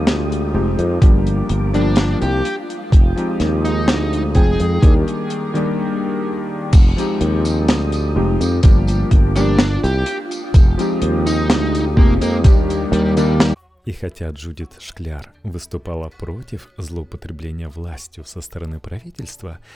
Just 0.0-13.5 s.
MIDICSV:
0, 0, Header, 1, 6, 480
1, 0, Start_track
1, 0, Tempo, 952381
1, 1474, Time_signature, 4, 2, 24, 8
1, 6829, End_track
2, 0, Start_track
2, 0, Title_t, "String machine"
2, 0, Program_c, 0, 50
2, 0, Note_on_c, 0, 56, 79
2, 0, Note_on_c, 0, 65, 84
2, 0, Note_on_c, 0, 79, 79
2, 0, Note_on_c, 0, 87, 93
2, 503, Note_off_c, 0, 87, 0
2, 504, Note_off_c, 0, 56, 0
2, 504, Note_off_c, 0, 65, 0
2, 513, Note_on_c, 0, 65, 86
2, 513, Note_on_c, 0, 70, 79
2, 513, Note_on_c, 0, 86, 92
2, 1226, Note_off_c, 0, 70, 0
2, 1226, Note_off_c, 0, 86, 0
2, 1234, Note_on_c, 0, 56, 76
2, 1234, Note_on_c, 0, 87, 92
2, 2414, Note_off_c, 0, 65, 0
2, 2422, Note_off_c, 0, 56, 0
2, 2422, Note_off_c, 0, 87, 0
2, 2433, Note_on_c, 0, 51, 78
2, 2433, Note_on_c, 0, 70, 75
2, 2433, Note_on_c, 0, 86, 89
2, 2893, Note_off_c, 0, 79, 0
2, 2908, Note_off_c, 0, 86, 0
2, 2909, Note_off_c, 0, 51, 0
2, 2909, Note_off_c, 0, 70, 0
2, 3392, Note_on_c, 0, 56, 79
2, 3392, Note_on_c, 0, 79, 77
2, 3392, Note_on_c, 0, 87, 97
2, 3393, Note_on_c, 0, 65, 90
2, 4343, Note_off_c, 0, 56, 0
2, 4343, Note_off_c, 0, 87, 0
2, 4351, Note_on_c, 0, 70, 82
2, 4352, Note_on_c, 0, 86, 95
2, 5065, Note_off_c, 0, 70, 0
2, 5066, Note_off_c, 0, 86, 0
2, 5074, Note_on_c, 0, 56, 77
2, 5074, Note_on_c, 0, 87, 92
2, 6253, Note_off_c, 0, 65, 0
2, 6262, Note_off_c, 0, 56, 0
2, 6262, Note_off_c, 0, 87, 0
2, 6271, Note_on_c, 0, 51, 90
2, 6272, Note_on_c, 0, 70, 84
2, 6272, Note_on_c, 0, 86, 97
2, 6829, Note_off_c, 0, 51, 0
2, 6829, Note_off_c, 0, 70, 0
2, 6829, Note_off_c, 0, 79, 0
2, 6829, Note_off_c, 0, 86, 0
2, 6829, End_track
3, 0, Start_track
3, 0, Title_t, "Lead electric guitar"
3, 0, Program_c, 1, 29
3, 881, Note_on_c, 1, 62, 86
3, 1095, Note_off_c, 1, 62, 0
3, 1118, Note_on_c, 1, 67, 92
3, 1283, Note_off_c, 1, 67, 0
3, 1838, Note_on_c, 1, 63, 88
3, 2124, Note_off_c, 1, 63, 0
3, 2195, Note_on_c, 1, 68, 84
3, 2484, Note_off_c, 1, 68, 0
3, 4716, Note_on_c, 1, 62, 91
3, 4932, Note_off_c, 1, 62, 0
3, 4957, Note_on_c, 1, 67, 91
3, 5123, Note_off_c, 1, 67, 0
3, 5677, Note_on_c, 1, 63, 88
3, 5964, Note_off_c, 1, 63, 0
3, 6033, Note_on_c, 1, 58, 87
3, 6113, Note_off_c, 1, 58, 0
3, 6158, Note_on_c, 1, 58, 77
3, 6232, Note_off_c, 1, 58, 0
3, 6515, Note_on_c, 1, 55, 95
3, 6614, Note_off_c, 1, 55, 0
3, 6640, Note_on_c, 1, 55, 89
3, 6829, Note_off_c, 1, 55, 0
3, 6829, End_track
4, 0, Start_track
4, 0, Title_t, "Electric grand piano"
4, 0, Program_c, 2, 2
4, 0, Note_on_c, 2, 53, 79
4, 0, Note_on_c, 2, 56, 69
4, 0, Note_on_c, 2, 60, 72
4, 0, Note_on_c, 2, 63, 71
4, 0, Note_on_c, 2, 67, 86
4, 242, Note_off_c, 2, 53, 0
4, 244, Note_off_c, 2, 56, 0
4, 246, Note_off_c, 2, 60, 0
4, 248, Note_off_c, 2, 63, 0
4, 250, Note_off_c, 2, 67, 0
4, 270, Note_on_c, 2, 53, 73
4, 271, Note_on_c, 2, 56, 70
4, 274, Note_on_c, 2, 60, 69
4, 275, Note_on_c, 2, 63, 70
4, 277, Note_on_c, 2, 67, 86
4, 484, Note_off_c, 2, 53, 0
4, 485, Note_off_c, 2, 56, 0
4, 486, Note_off_c, 2, 60, 0
4, 487, Note_off_c, 2, 63, 0
4, 488, Note_off_c, 2, 67, 0
4, 511, Note_on_c, 2, 53, 80
4, 512, Note_on_c, 2, 55, 73
4, 515, Note_on_c, 2, 58, 74
4, 516, Note_on_c, 2, 62, 71
4, 518, Note_on_c, 2, 67, 89
4, 847, Note_off_c, 2, 53, 0
4, 848, Note_off_c, 2, 55, 0
4, 849, Note_off_c, 2, 58, 0
4, 850, Note_off_c, 2, 62, 0
4, 851, Note_off_c, 2, 67, 0
4, 874, Note_on_c, 2, 53, 95
4, 876, Note_on_c, 2, 55, 88
4, 878, Note_on_c, 2, 58, 84
4, 880, Note_on_c, 2, 62, 86
4, 882, Note_on_c, 2, 67, 100
4, 1218, Note_off_c, 2, 53, 0
4, 1219, Note_off_c, 2, 55, 0
4, 1219, Note_off_c, 2, 58, 0
4, 1220, Note_off_c, 2, 62, 0
4, 1221, Note_off_c, 2, 67, 0
4, 1591, Note_on_c, 2, 53, 80
4, 1595, Note_on_c, 2, 56, 76
4, 1599, Note_on_c, 2, 60, 71
4, 1603, Note_on_c, 2, 63, 74
4, 1606, Note_on_c, 2, 67, 88
4, 2162, Note_off_c, 2, 53, 0
4, 2164, Note_off_c, 2, 56, 0
4, 2166, Note_off_c, 2, 60, 0
4, 2168, Note_off_c, 2, 63, 0
4, 2170, Note_off_c, 2, 67, 0
4, 2189, Note_on_c, 2, 53, 75
4, 2191, Note_on_c, 2, 56, 73
4, 2193, Note_on_c, 2, 60, 70
4, 2195, Note_on_c, 2, 63, 72
4, 2197, Note_on_c, 2, 79, 83
4, 2404, Note_off_c, 2, 53, 0
4, 2404, Note_off_c, 2, 56, 0
4, 2405, Note_off_c, 2, 60, 0
4, 2406, Note_off_c, 2, 63, 0
4, 2408, Note_off_c, 2, 79, 0
4, 2428, Note_on_c, 2, 51, 81
4, 2431, Note_on_c, 2, 55, 75
4, 2433, Note_on_c, 2, 58, 76
4, 2434, Note_on_c, 2, 62, 74
4, 2436, Note_on_c, 2, 67, 92
4, 2766, Note_off_c, 2, 51, 0
4, 2767, Note_off_c, 2, 55, 0
4, 2768, Note_off_c, 2, 58, 0
4, 2769, Note_off_c, 2, 62, 0
4, 2770, Note_off_c, 2, 67, 0
4, 2791, Note_on_c, 2, 51, 90
4, 2795, Note_on_c, 2, 55, 87
4, 2799, Note_on_c, 2, 58, 85
4, 2803, Note_on_c, 2, 62, 85
4, 2806, Note_on_c, 2, 67, 104
4, 3376, Note_off_c, 2, 51, 0
4, 3378, Note_off_c, 2, 55, 0
4, 3380, Note_off_c, 2, 58, 0
4, 3382, Note_off_c, 2, 62, 0
4, 3384, Note_off_c, 2, 67, 0
4, 3510, Note_on_c, 2, 53, 83
4, 3514, Note_on_c, 2, 56, 75
4, 3518, Note_on_c, 2, 60, 75
4, 3521, Note_on_c, 2, 63, 75
4, 3526, Note_on_c, 2, 67, 88
4, 4082, Note_off_c, 2, 53, 0
4, 4084, Note_off_c, 2, 56, 0
4, 4086, Note_off_c, 2, 60, 0
4, 4087, Note_off_c, 2, 63, 0
4, 4090, Note_off_c, 2, 67, 0
4, 4109, Note_on_c, 2, 53, 79
4, 4111, Note_on_c, 2, 56, 73
4, 4112, Note_on_c, 2, 60, 69
4, 4114, Note_on_c, 2, 63, 71
4, 4116, Note_on_c, 2, 67, 86
4, 4324, Note_off_c, 2, 53, 0
4, 4325, Note_off_c, 2, 56, 0
4, 4325, Note_off_c, 2, 60, 0
4, 4326, Note_off_c, 2, 63, 0
4, 4327, Note_off_c, 2, 67, 0
4, 4349, Note_on_c, 2, 53, 84
4, 4351, Note_on_c, 2, 55, 77
4, 4354, Note_on_c, 2, 58, 76
4, 4355, Note_on_c, 2, 62, 76
4, 4358, Note_on_c, 2, 67, 95
4, 4686, Note_off_c, 2, 53, 0
4, 4687, Note_off_c, 2, 55, 0
4, 4689, Note_off_c, 2, 58, 0
4, 4689, Note_off_c, 2, 62, 0
4, 4691, Note_off_c, 2, 67, 0
4, 4714, Note_on_c, 2, 53, 90
4, 4716, Note_on_c, 2, 55, 80
4, 4718, Note_on_c, 2, 58, 83
4, 4720, Note_on_c, 2, 62, 82
4, 4722, Note_on_c, 2, 67, 101
4, 4820, Note_off_c, 2, 53, 0
4, 4821, Note_off_c, 2, 55, 0
4, 4822, Note_off_c, 2, 58, 0
4, 4823, Note_off_c, 2, 62, 0
4, 4824, Note_off_c, 2, 67, 0
4, 5430, Note_on_c, 2, 53, 82
4, 5435, Note_on_c, 2, 56, 75
4, 5438, Note_on_c, 2, 60, 75
4, 5442, Note_on_c, 2, 63, 76
4, 5446, Note_on_c, 2, 67, 91
4, 6002, Note_off_c, 2, 53, 0
4, 6004, Note_off_c, 2, 56, 0
4, 6006, Note_off_c, 2, 60, 0
4, 6008, Note_off_c, 2, 63, 0
4, 6010, Note_off_c, 2, 67, 0
4, 6028, Note_on_c, 2, 53, 79
4, 6031, Note_on_c, 2, 56, 71
4, 6032, Note_on_c, 2, 60, 71
4, 6034, Note_on_c, 2, 63, 72
4, 6036, Note_on_c, 2, 67, 88
4, 6243, Note_off_c, 2, 53, 0
4, 6245, Note_off_c, 2, 56, 0
4, 6245, Note_off_c, 2, 60, 0
4, 6246, Note_off_c, 2, 63, 0
4, 6247, Note_off_c, 2, 67, 0
4, 6269, Note_on_c, 2, 51, 83
4, 6271, Note_on_c, 2, 55, 78
4, 6273, Note_on_c, 2, 58, 77
4, 6275, Note_on_c, 2, 62, 78
4, 6277, Note_on_c, 2, 67, 93
4, 6606, Note_off_c, 2, 51, 0
4, 6607, Note_off_c, 2, 55, 0
4, 6608, Note_off_c, 2, 58, 0
4, 6609, Note_off_c, 2, 62, 0
4, 6610, Note_off_c, 2, 67, 0
4, 6634, Note_on_c, 2, 51, 90
4, 6636, Note_on_c, 2, 55, 86
4, 6639, Note_on_c, 2, 58, 83
4, 6640, Note_on_c, 2, 62, 86
4, 6642, Note_on_c, 2, 67, 100
4, 6740, Note_off_c, 2, 51, 0
4, 6741, Note_off_c, 2, 55, 0
4, 6742, Note_off_c, 2, 58, 0
4, 6743, Note_off_c, 2, 62, 0
4, 6744, Note_off_c, 2, 67, 0
4, 6829, End_track
5, 0, Start_track
5, 0, Title_t, "Fretless electric bass"
5, 0, Program_c, 3, 35
5, 35, Note_on_c, 3, 38, 85
5, 275, Note_on_c, 3, 29, 79
5, 282, Note_off_c, 3, 38, 0
5, 375, Note_off_c, 3, 29, 0
5, 398, Note_on_c, 3, 41, 78
5, 492, Note_off_c, 3, 41, 0
5, 513, Note_on_c, 3, 31, 78
5, 709, Note_off_c, 3, 31, 0
5, 755, Note_on_c, 3, 31, 87
5, 1081, Note_off_c, 3, 31, 0
5, 1119, Note_on_c, 3, 36, 101
5, 1212, Note_off_c, 3, 36, 0
5, 1473, Note_on_c, 3, 29, 95
5, 1574, Note_off_c, 3, 29, 0
5, 1713, Note_on_c, 3, 39, 77
5, 1954, Note_off_c, 3, 39, 0
5, 1954, Note_on_c, 3, 38, 80
5, 2193, Note_on_c, 3, 29, 78
5, 2201, Note_off_c, 3, 38, 0
5, 2294, Note_off_c, 3, 29, 0
5, 2319, Note_on_c, 3, 41, 81
5, 2412, Note_off_c, 3, 41, 0
5, 2432, Note_on_c, 3, 39, 97
5, 2534, Note_off_c, 3, 39, 0
5, 3393, Note_on_c, 3, 29, 93
5, 3494, Note_off_c, 3, 29, 0
5, 3633, Note_on_c, 3, 39, 80
5, 3873, Note_off_c, 3, 39, 0
5, 3873, Note_on_c, 3, 38, 82
5, 4113, Note_on_c, 3, 29, 81
5, 4121, Note_off_c, 3, 38, 0
5, 4214, Note_off_c, 3, 29, 0
5, 4238, Note_on_c, 3, 41, 80
5, 4331, Note_off_c, 3, 41, 0
5, 4352, Note_on_c, 3, 31, 79
5, 4549, Note_off_c, 3, 31, 0
5, 4593, Note_on_c, 3, 31, 89
5, 4920, Note_off_c, 3, 31, 0
5, 4958, Note_on_c, 3, 36, 105
5, 5051, Note_off_c, 3, 36, 0
5, 5313, Note_on_c, 3, 29, 99
5, 5414, Note_off_c, 3, 29, 0
5, 5553, Note_on_c, 3, 39, 77
5, 5792, Note_off_c, 3, 39, 0
5, 5792, Note_on_c, 3, 38, 83
5, 6033, Note_on_c, 3, 29, 83
5, 6041, Note_off_c, 3, 38, 0
5, 6135, Note_off_c, 3, 29, 0
5, 6157, Note_on_c, 3, 41, 80
5, 6273, Note_off_c, 3, 41, 0
5, 6273, Note_on_c, 3, 39, 102
5, 6469, Note_off_c, 3, 39, 0
5, 6512, Note_on_c, 3, 39, 105
5, 6829, Note_off_c, 3, 39, 0
5, 6829, End_track
6, 0, Start_track
6, 0, Title_t, "Drums"
6, 35, Note_on_c, 9, 42, 96
6, 36, Note_on_c, 9, 38, 100
6, 86, Note_off_c, 9, 38, 0
6, 86, Note_off_c, 9, 42, 0
6, 162, Note_on_c, 9, 42, 55
6, 212, Note_off_c, 9, 42, 0
6, 397, Note_on_c, 9, 42, 49
6, 447, Note_off_c, 9, 42, 0
6, 513, Note_on_c, 9, 36, 110
6, 514, Note_on_c, 9, 42, 97
6, 563, Note_off_c, 9, 36, 0
6, 564, Note_off_c, 9, 42, 0
6, 638, Note_on_c, 9, 42, 49
6, 689, Note_off_c, 9, 42, 0
6, 753, Note_on_c, 9, 42, 70
6, 803, Note_off_c, 9, 42, 0
6, 878, Note_on_c, 9, 42, 55
6, 929, Note_off_c, 9, 42, 0
6, 986, Note_on_c, 9, 42, 95
6, 992, Note_on_c, 9, 38, 108
6, 1037, Note_off_c, 9, 42, 0
6, 1042, Note_off_c, 9, 38, 0
6, 1117, Note_on_c, 9, 42, 49
6, 1167, Note_off_c, 9, 42, 0
6, 1236, Note_on_c, 9, 42, 78
6, 1286, Note_off_c, 9, 42, 0
6, 1361, Note_on_c, 9, 42, 53
6, 1411, Note_off_c, 9, 42, 0
6, 1473, Note_on_c, 9, 36, 111
6, 1477, Note_on_c, 9, 42, 102
6, 1523, Note_off_c, 9, 36, 0
6, 1527, Note_off_c, 9, 42, 0
6, 1600, Note_on_c, 9, 42, 51
6, 1651, Note_off_c, 9, 42, 0
6, 1713, Note_on_c, 9, 42, 76
6, 1715, Note_on_c, 9, 38, 30
6, 1763, Note_off_c, 9, 42, 0
6, 1766, Note_off_c, 9, 38, 0
6, 1841, Note_on_c, 9, 42, 50
6, 1891, Note_off_c, 9, 42, 0
6, 1954, Note_on_c, 9, 38, 113
6, 1955, Note_on_c, 9, 42, 94
6, 2005, Note_off_c, 9, 38, 0
6, 2005, Note_off_c, 9, 42, 0
6, 2081, Note_on_c, 9, 42, 51
6, 2132, Note_off_c, 9, 42, 0
6, 2190, Note_on_c, 9, 42, 54
6, 2193, Note_on_c, 9, 36, 57
6, 2241, Note_off_c, 9, 42, 0
6, 2243, Note_off_c, 9, 36, 0
6, 2317, Note_on_c, 9, 42, 57
6, 2367, Note_off_c, 9, 42, 0
6, 2432, Note_on_c, 9, 36, 115
6, 2434, Note_on_c, 9, 42, 98
6, 2483, Note_off_c, 9, 36, 0
6, 2485, Note_off_c, 9, 42, 0
6, 2559, Note_on_c, 9, 42, 51
6, 2610, Note_off_c, 9, 42, 0
6, 2672, Note_on_c, 9, 42, 77
6, 2723, Note_off_c, 9, 42, 0
6, 2799, Note_on_c, 9, 42, 53
6, 2849, Note_off_c, 9, 42, 0
6, 3390, Note_on_c, 9, 49, 92
6, 3391, Note_on_c, 9, 42, 107
6, 3392, Note_on_c, 9, 36, 113
6, 3392, Note_on_c, 9, 54, 50
6, 3440, Note_off_c, 9, 49, 0
6, 3441, Note_off_c, 9, 42, 0
6, 3443, Note_off_c, 9, 36, 0
6, 3443, Note_off_c, 9, 54, 0
6, 3519, Note_on_c, 9, 42, 57
6, 3522, Note_on_c, 9, 54, 29
6, 3570, Note_off_c, 9, 42, 0
6, 3573, Note_off_c, 9, 54, 0
6, 3633, Note_on_c, 9, 42, 72
6, 3683, Note_off_c, 9, 42, 0
6, 3755, Note_on_c, 9, 54, 60
6, 3758, Note_on_c, 9, 42, 59
6, 3805, Note_off_c, 9, 54, 0
6, 3808, Note_off_c, 9, 42, 0
6, 3873, Note_on_c, 9, 42, 100
6, 3873, Note_on_c, 9, 54, 49
6, 3874, Note_on_c, 9, 38, 114
6, 3923, Note_off_c, 9, 54, 0
6, 3924, Note_off_c, 9, 42, 0
6, 3925, Note_off_c, 9, 38, 0
6, 3993, Note_on_c, 9, 42, 57
6, 4000, Note_on_c, 9, 54, 31
6, 4044, Note_off_c, 9, 42, 0
6, 4050, Note_off_c, 9, 54, 0
6, 4238, Note_on_c, 9, 42, 60
6, 4240, Note_on_c, 9, 54, 61
6, 4288, Note_off_c, 9, 42, 0
6, 4290, Note_off_c, 9, 54, 0
6, 4349, Note_on_c, 9, 42, 107
6, 4351, Note_on_c, 9, 54, 48
6, 4352, Note_on_c, 9, 36, 126
6, 4399, Note_off_c, 9, 42, 0
6, 4401, Note_off_c, 9, 54, 0
6, 4403, Note_off_c, 9, 36, 0
6, 4473, Note_on_c, 9, 54, 29
6, 4477, Note_on_c, 9, 42, 62
6, 4523, Note_off_c, 9, 54, 0
6, 4528, Note_off_c, 9, 42, 0
6, 4592, Note_on_c, 9, 42, 80
6, 4593, Note_on_c, 9, 36, 61
6, 4642, Note_off_c, 9, 42, 0
6, 4643, Note_off_c, 9, 36, 0
6, 4715, Note_on_c, 9, 42, 55
6, 4718, Note_on_c, 9, 54, 54
6, 4765, Note_off_c, 9, 42, 0
6, 4769, Note_off_c, 9, 54, 0
6, 4831, Note_on_c, 9, 38, 123
6, 4833, Note_on_c, 9, 42, 93
6, 4837, Note_on_c, 9, 54, 51
6, 4881, Note_off_c, 9, 38, 0
6, 4884, Note_off_c, 9, 42, 0
6, 4887, Note_off_c, 9, 54, 0
6, 4959, Note_on_c, 9, 54, 31
6, 4960, Note_on_c, 9, 42, 57
6, 5009, Note_off_c, 9, 54, 0
6, 5010, Note_off_c, 9, 42, 0
6, 5071, Note_on_c, 9, 42, 86
6, 5121, Note_off_c, 9, 42, 0
6, 5197, Note_on_c, 9, 42, 55
6, 5199, Note_on_c, 9, 54, 51
6, 5247, Note_off_c, 9, 42, 0
6, 5249, Note_off_c, 9, 54, 0
6, 5312, Note_on_c, 9, 54, 44
6, 5313, Note_on_c, 9, 36, 116
6, 5313, Note_on_c, 9, 42, 89
6, 5362, Note_off_c, 9, 54, 0
6, 5363, Note_off_c, 9, 36, 0
6, 5364, Note_off_c, 9, 42, 0
6, 5438, Note_on_c, 9, 42, 59
6, 5438, Note_on_c, 9, 54, 28
6, 5488, Note_off_c, 9, 42, 0
6, 5488, Note_off_c, 9, 54, 0
6, 5552, Note_on_c, 9, 42, 83
6, 5603, Note_off_c, 9, 42, 0
6, 5678, Note_on_c, 9, 54, 51
6, 5679, Note_on_c, 9, 42, 58
6, 5728, Note_off_c, 9, 54, 0
6, 5730, Note_off_c, 9, 42, 0
6, 5794, Note_on_c, 9, 38, 112
6, 5795, Note_on_c, 9, 54, 50
6, 5796, Note_on_c, 9, 42, 108
6, 5845, Note_off_c, 9, 38, 0
6, 5846, Note_off_c, 9, 42, 0
6, 5846, Note_off_c, 9, 54, 0
6, 5921, Note_on_c, 9, 42, 59
6, 5921, Note_on_c, 9, 54, 29
6, 5971, Note_off_c, 9, 42, 0
6, 5971, Note_off_c, 9, 54, 0
6, 6033, Note_on_c, 9, 36, 64
6, 6083, Note_off_c, 9, 36, 0
6, 6156, Note_on_c, 9, 42, 57
6, 6158, Note_on_c, 9, 54, 52
6, 6206, Note_off_c, 9, 42, 0
6, 6208, Note_off_c, 9, 54, 0
6, 6271, Note_on_c, 9, 42, 112
6, 6273, Note_on_c, 9, 36, 125
6, 6273, Note_on_c, 9, 54, 49
6, 6322, Note_off_c, 9, 42, 0
6, 6323, Note_off_c, 9, 36, 0
6, 6324, Note_off_c, 9, 54, 0
6, 6402, Note_on_c, 9, 42, 53
6, 6402, Note_on_c, 9, 54, 27
6, 6452, Note_off_c, 9, 42, 0
6, 6452, Note_off_c, 9, 54, 0
6, 6516, Note_on_c, 9, 42, 85
6, 6566, Note_off_c, 9, 42, 0
6, 6637, Note_on_c, 9, 42, 58
6, 6638, Note_on_c, 9, 54, 53
6, 6687, Note_off_c, 9, 42, 0
6, 6688, Note_off_c, 9, 54, 0
6, 6754, Note_on_c, 9, 42, 94
6, 6755, Note_on_c, 9, 38, 127
6, 6756, Note_on_c, 9, 54, 48
6, 6805, Note_off_c, 9, 38, 0
6, 6805, Note_off_c, 9, 42, 0
6, 6806, Note_off_c, 9, 54, 0
6, 6829, End_track
0, 0, End_of_file